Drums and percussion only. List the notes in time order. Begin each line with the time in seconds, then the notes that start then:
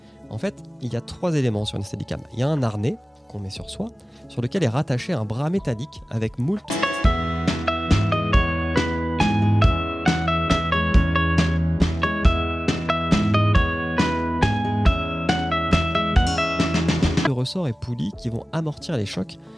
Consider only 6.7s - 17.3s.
6.71 shaker
6.93 shaker
7.04 kick, closed hi-hat
7.47 snare, closed hi-hat
7.91 snare, closed hi-hat
8.34 kick, closed hi-hat
8.77 snare, closed hi-hat
9.21 snare, closed hi-hat
9.64 kick, closed hi-hat
10.07 snare, closed hi-hat
10.50 snare, closed hi-hat
10.94 kick, closed hi-hat
11.38 snare, closed hi-hat
11.82 snare, closed hi-hat
12.25 kick, closed hi-hat
12.68 snare, closed hi-hat
13.12 snare, closed hi-hat
13.55 kick, closed hi-hat
13.99 snare, closed hi-hat
14.43 snare, closed hi-hat
14.86 kick, closed hi-hat
15.29 snare, closed hi-hat
15.73 snare, closed hi-hat
16.16 kick, closed hi-hat
16.60 snare
16.74 snare
16.88 snare
17.02 snare
17.17 snare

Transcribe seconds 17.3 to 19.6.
ressorts et poulies qui vont amortir les chocs.